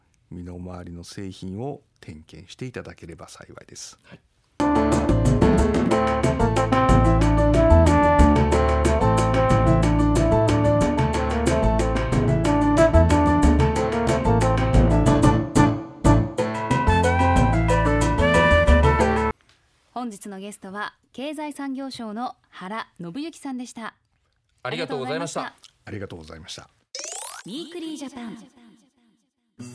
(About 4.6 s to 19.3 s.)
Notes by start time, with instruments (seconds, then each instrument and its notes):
Already playing: upright bass D2, grand piano D4, trombone D4
4.60 high bongo, high conga
4.75 grand piano A2 A3 A4, high bongo, high conga, high timbale, maracas
4.92 high bongo, high conga, high timbale, maracas
5.08 upright bass A1, grand piano C3 C4 D4, high bongo, high conga, maracas
5.25 high conga, low timbale, maracas
5.41 upright bass C2, grand piano A2 A3 A4, low bongo, low conga, low timbale, maracas
5.53 low bongo
5.58 upright bass D2, grand piano A2 A3 A4, low timbale, maracas
5.74 low bongo, low conga, low timbale, maracas
5.86 low bongo
5.91 grand piano A2 A3 A4, trombone C4, high bongo, high conga, high timbale, maracas
6.07 high bongo, high conga, high timbale, maracas
6.23 grand piano C3 C4 C5, trombone A3, high bongo, high conga, high timbale, maracas
6.39 upright bass A1, grand piano A3 A4 A5, trombone A#3, high conga, maracas
6.56 trombone C4, high bongo, high conga, high timbale, maracas
6.71 grand piano C3 C4 C5, trombone C4, high bongo, high conga, high timbale, maracas
6.89 upright bass A1, high bongo, low bongo, high conga, high timbale, low timbale, maracas
7.04 grand piano E3 E4 E5, high bongo, maracas
7.21 trombone D4, high bongo, high conga, high timbale, maracas
7.37 grand piano D3 D4 D5, high bongo, high conga, maracas
7.54 trombone E4, high bongo, high conga, high timbale, maracas
7.69 upright bass E2, grand piano A3 A4 A5, high conga, maracas
7.86 trombone D4, high bongo, high conga, low conga, high timbale, maracas
8.02 upright bass E2, grand piano D3 D4 D5, high bongo, high conga, maracas
8.19 upright bass D2, high bongo, low bongo, high conga, high timbale, maracas
8.35 grand piano A3 A4 A5, high bongo, high conga, high timbale, maracas
8.52 grand piano A2 A3 A4, trombone C4, high bongo, high conga, high timbale, maracas
8.68 high bongo, high timbale, maracas
8.84 grand piano C3 C4 C5, trombone A3, high bongo, high conga, high timbale, maracas
9.00 upright bass A1, grand piano A3 A4 A5, trombone C4, high conga, maracas
9.18 high bongo, high conga, high timbale, maracas
9.33 grand piano C3 C4 C5, trombone C4, high bongo, high conga, high timbale, maracas
9.50 upright bass A1, high bongo, low bongo, high conga, high timbale, maracas
9.66 grand piano E3 E4 E5, high bongo, high conga, maracas
9.83 trombone D4, high bongo, high conga, high timbale, maracas
9.98 grand piano D3 D4 D5, high bongo, high conga, maracas
10.15 trombone E4, high bongo, high conga, high timbale, maracas
10.31 upright bass A2, grand piano A3 A4 A5, high conga, maracas
10.48 trombone D4, high bongo, high conga, low conga, high timbale, maracas
10.64 grand piano D3 D4 D5, high bongo, high conga, low conga, maracas
10.81 upright bass D2, high bongo, low bongo, high conga, high timbale, low timbale, maracas
10.97 grand piano A3 A4 A5, high bongo, high conga, high timbale, maracas
11.13 grand piano A2 A3 A4, trombone C4, high bongo, high conga, high timbale, maracas
11.30 trombone A#3, high bongo, high conga, high timbale, maracas
11.46 grand piano C3 C4 C5, trombone A3, high bongo, high conga, high timbale, maracas
11.62 upright bass A1, grand piano A3 A4 A5, high conga, maracas
11.79 trombone C4, high bongo, high conga, high timbale, maracas
11.95 grand piano C3 C4 C5, high bongo, high conga, high timbale, maracas
12.12 upright bass A1, high bongo, low bongo, high conga, high timbale, low timbale, maracas
12.28 grand piano E3 E4 E5, high bongo, high conga, maracas
12.44 trombone D4, high bongo, high conga, high timbale, maracas
12.61 grand piano D3 D4 D5, high bongo, high conga, maracas
12.77 trombone E4, high bongo, high conga, high timbale, maracas
12.93 upright bass E2, grand piano A3 A4 A5, trombone E4, high conga, maracas
13.09 trombone D4, high bongo, high conga, low conga, high timbale, maracas
13.26 grand piano D3 D4 D5, high bongo, high conga, low conga, maracas
13.42 upright bass D2, high bongo, low bongo, high conga, high timbale, low timbale, maracas
13.59 grand piano A3 A4 A5, high bongo, high conga, high timbale, maracas
13.75 grand piano A2 A3 A4, trombone C4, high bongo, high conga, high timbale, maracas
13.91 trombone A#3, high bongo, high conga, high timbale, maracas
14.07 grand piano C3 C4 C5, trombone A3, high bongo, high conga, high timbale, maracas
14.24 upright bass A1, grand piano A3 A4 A5, trombone A#3, high conga, maracas
14.41 trombone C4, high bongo, high conga, high timbale, maracas
14.57 grand piano C3 C4 C5, trombone C4, high bongo, high conga, high timbale, maracas
14.73 upright bass A1, high bongo, low bongo, high conga, high timbale, low timbale, maracas
14.90 grand piano E3 E4 E5, trombone D4, high bongo, maracas
15.06 upright bass A1, grand piano A3 D4 E4, trombone D4, low bongo, high conga, high timbale, maracas
15.22 upright bass A1, grand piano A3 D4 E4, trombone D4, low bongo, high conga, high timbale, maracas
15.55 upright bass A1, grand piano A3 D4 E4, trombone D4, low bongo, high conga, high timbale, maracas
16.04 upright bass A1, grand piano A3 D4 E4, trombone D4, low bongo, high conga, high timbale, maracas
16.38 grand piano A2 A3 A4, cowbell, high conga, maracas
16.54 high conga, low agogo, maracas
16.70 grand piano C3 C4 C5, cowbell, high conga, low agogo, maracas
16.86 upright bass F2, grand piano A3 A4 A5, flute A5, high conga, maracas
17.03 flute G5, cowbell, low agogo, maracas
17.19 grand piano C3 C4 C5, high conga, low agogo, maracas
17.36 upright bass A1, cowbell, high conga, low timbale, low agogo, maracas
17.52 grand piano E3 E4 E5, flute F5, maracas
17.68 flute D5, cowbell, high conga, low agogo, maracas
17.85 grand piano D3 D4 D5, flute A4, high conga, maracas
18.01 cowbell, high conga, low agogo, maracas
18.18 upright bass E2, grand piano A3 A4 A5, flute D5, cowbell, high conga, maracas
18.34 cowbell, high conga, low conga, low agogo, maracas
18.51 upright bass E2, grand piano D3 D4 D5, high conga, low conga, maracas
18.66 upright bass D2, flute D5, cowbell, high conga, low timbale, low agogo, maracas
18.83 grand piano A3 A4 A5, flute A4, cowbell, high conga, low agogo, maracas
18.99 grand piano A2 A3 A4, flute G4, cowbell, high conga, maracas
19.16 flute A4, high conga, low agogo, maracas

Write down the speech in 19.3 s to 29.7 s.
本日のゲストは経済産業省の原信之さんでした。ありがとうございました。ありがとうございましたウィークリージャパン。